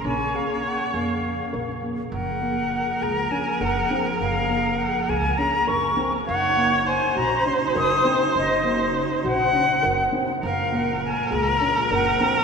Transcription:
<<
  \new Staff \with { instrumentName = "Flute" } { \time 7/8 \key ges \lydian \tempo 4 = 101 aes''8 f''8 ges''8 f''4. r8 | ges''4. bes''8 aes''8 ges''8. r16 | f''4 ges''8 aes''8 bes''8 des'''8. r16 | ges''4 aes''8 bes''8 c'''8 ees'''8. r16 |
ees''4 r8 ges''4. r8 | f''8 ges''8 aes''8 bes''4 ges''8. r16 | }
  \new Staff \with { instrumentName = "Viola" } { \time 7/8 \key ges \lydian des''2. r8 | bes'2.~ bes'8~ | bes'2.~ bes'8 | des''4 c''2~ c''8~ |
c''2. r8 | bes'2.~ bes'8 | }
  \new Staff \with { instrumentName = "Felt piano" } { \time 7/8 \key ges \lydian des'8 aes'4 bes4 bes'8 bes8 | r8 bes4 aes'8 des'8 bes'8 c'8 | r8 bes4 aes'8 des'8 bes'8 c'8 | r8 bes4 ges'8 des'8 bes'8 c'8 |
r8 bes4 ges'8 des'8 bes'8 c'8 | r8 bes4 aes'8 des'8 bes'8 c'8 | }
  \new Staff \with { instrumentName = "String section" } { \clef bass \time 7/8 \key ges \lydian <des bes aes'>2.~ <des bes aes'>8 | <f bes aes'>2.~ <f bes aes'>8~ | <f bes aes'>2.~ <f bes aes'>8 | <des ges ees'>2.~ <des ges ees'>8~ |
<des ges ees'>2.~ <des ges ees'>8 | <bes, f aes>2.~ <bes, f aes>8 | }
  \new Staff \with { instrumentName = "Upright bass" } { \clef bass \time 7/8 \key ges \lydian bes,,8 r4 f,4 bes,,4 | ges,,4. des,8 r8 ges,,8 r8 | ges,,4. des,8 r8 ges,,8 r8 | ges,,4. bes,,8 r8 ges,,8 r8 |
ges,,4. bes,,8 r8 ges,,8 r8 | ges,,4. des,8 r8 ges,,8 r8 | }
>>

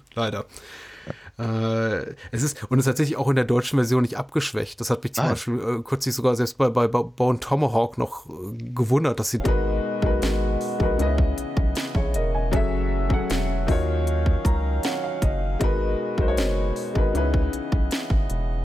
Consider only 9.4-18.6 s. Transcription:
<<
  \new Staff \with { instrumentName = "Grand piano" } { \time 4/4 \key gis \minor \tempo 4 = 78 << { r2. r16 <gis' cis''>16 <ais' dis''>16 <dis'' gis''>16~ | <dis'' gis''>16 r2 r16 ais''8 fis''16 eis''16 dis''8 | r1 | } \\ { <gis dis' fis' ais' b'>8. <gis dis' fis' ais' b'>8. r16 <gis dis' fis' ais' b'>16 <cis cis' dis' e' b' dis''>4.~ <cis cis' dis' e' b' dis''>16 r16 | <fis cis' gis' a' e''>8. <fis cis' gis' a' fis''>8. <dis dis' eis' fis' cis''>4.~ <dis dis' eis' fis' cis''>16 r8. | <gis dis' fis' ais' b'>8. <gis dis' fis' ais' bis' cis''>8. r16 <gis dis' fis' ais' b'>16 <cis cis' dis' e' b'>4.~ <cis cis' dis' e' b'>16 r16 | } >> }
  \new Staff \with { instrumentName = "Harmonium" } { \clef bass \time 4/4 \key gis \minor << { <b, gis fis'>2 <cis e dis''>2 | <e fis fis'>4. <dis fis eis''>2~ <dis fis eis''>8 | <b, gis fis'>2 <cis e dis''>2 | } \\ { b1 | a4. cis'2~ cis'8 | b1 | } >> }
  \new Staff \with { instrumentName = "Analog synth bass" } { \clef bass \time 4/4 \key gis \minor gis,,8 r16 b,,16 gis,,8 r16 ais,,16 cis,8 b,,16 b,,16 r16 ais,,16 e,,8 | fis,,4 e,,8 dis,4 cis,8 r8 fis,,8 | gis,,8 r16 b,,16 fis,,8 r16 gis,,16 cis,8 b,,16 b,,16 r16 gis,,16 e,,8 | }
  \new DrumStaff \with { instrumentName = "Drums" } \drummode { \time 4/4 <hh bd>8. bd16 <hh sn>8 hho16 bd16 hh16 bd16 hh16 bd16 <hh sn>16 bd16 hh8 | <hh bd>8. bd16 <hh sn>8 <hho bd>8 hh16 bd16 <hh bd>8 <hh sn>8 <hh bd>8 | <hh bd>8. bd16 <hh sn>8 hho16 bd16 hh16 bd16 hh16 bd16 <hh sn>16 bd16 hh8 | }
>>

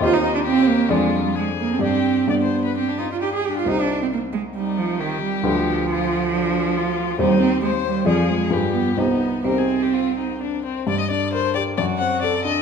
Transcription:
<<
  \new Staff \with { instrumentName = "Violin" } { \time 4/4 \key c \minor \tempo 4 = 134 ees'4 g'4 f'4 aes'4 | g'4 d''16 c''8 b'16 g'8 f'8 ees'8 d'8 | r2 ees'4 g'4~ | g'4 f'4 d'4 f'4 |
ees'4 c''4 aes'4 g'4 | ees'4 bes'16 aes'8 g'16 f'8 ees'8 d'8 c'8 | \key d \phrygian d''16 ees''16 d''8 c''8 d''8 d''8 fis''8 d''8 ees''8 | }
  \new Staff \with { instrumentName = "Grand piano" } { \time 4/4 \key c \minor <ees, c' g' ees''>2 <f, d' aes' d''>2 | <g, d' g' d''>4 <g, d' g' d''>2. | <c, ees' g' c''>1 | <d, d' g' b'>1 |
<ees, c' g' c''>2 <f, f' aes' d''>4 <g, f' aes' b'>4 | <c, ees' g' c''>4 <c, ees' g' c''>2. | \key d \phrygian g,8 d'8 bes'8 g'8 fis,8 c'8 a'8 d'8 | }
  \new Staff \with { instrumentName = "Cello" } { \time 4/4 \key c \minor f'16 ees'8 d'16 c'8 bes8 aes8 g8 aes8 bes16 c'16 | c'4 b4 c'16 d'16 ees'16 f'16 g'16 aes'16 g'16 f'16 | ees'16 d'8 c'16 bes8 aes8 g8 f8 ees8 g8 | f1 |
g8 c'8 aes8 g8 f8 aes8 g8 b8 | b4 c'2 r4 | \key d \phrygian r2 fis'4 a'4 | }
>>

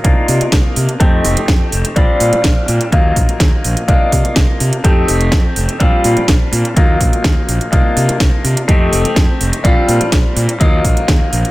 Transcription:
<<
  \new Staff \with { instrumentName = "Grand piano" } { \time 4/4 \key bes \major \tempo 4 = 125 <bes d' ees' f'>2 <a c' ees' g'>2 | <g c' d' f'>2 <ges bes ees' f'>2 | <bes d' ees' f'>2 <a c' ees' g'>2 | <g c' d' f'>2 <ges bes ees' f'>2 |
<bes d' ees' f'>2 <a c' ees' g'>2 | <g c' d' f'>2 <ges bes ees' f'>2 | }
  \new Staff \with { instrumentName = "Fingered electric bass" } { \clef bass \time 4/4 \key bes \major c,8 c8 c,8 c8 f,8 f,,8 f,8 f,,8 | bes,,8 bes,8 bes,,8 bes,8 ees,8 bes,,8 ees,8 bes,,8 | c,8 c8 c,8 c8 f,8 f,,8 f,8 f,,8 | bes,,8 bes,8 bes,,8 bes,8 ees,8 bes,,8 ees,8 bes,,8 |
c,8 c8 c,8 c8 f,8 f,,8 f,8 f,,8 | bes,,8 bes,8 bes,,8 bes,8 ees,8 bes,,8 ees,8 bes,,8 | }
  \new DrumStaff \with { instrumentName = "Drums" } \drummode { \time 4/4 <hh bd>8 hho16 hh16 <hh bd sn>8 hho16 hh16 <hh bd>8 hho16 hh16 <hh bd sn>8 hho16 hh16 | <hh bd>8 hho16 hh16 <hh bd sn>8 hho16 hh16 <hh bd>8 <hho bd>16 hh16 <hh bd sn>8 hho16 hh16 | <hh bd>8 <hho bd>16 hh16 <hh bd sn>8 hho16 hh16 <hh bd>8 hho16 hh16 <hh bd sn>8 hho16 hh16 | <hh bd>8 hho16 hh16 <hh bd sn>8 hho16 hh16 <hh bd>8 <hho bd>16 hh16 <hh bd sn>8 hho16 hh16 |
<hh bd>8 hho16 hh16 <hh bd sn>8 hho16 hh16 <hh bd>8 hho16 hh16 <hh bd sn>8 hho16 hh16 | <hh bd>8 hho16 hh16 <hh bd sn>8 hho16 hh16 <hh bd>8 <hho bd>16 hh16 <hh bd sn>8 hho16 hh16 | }
>>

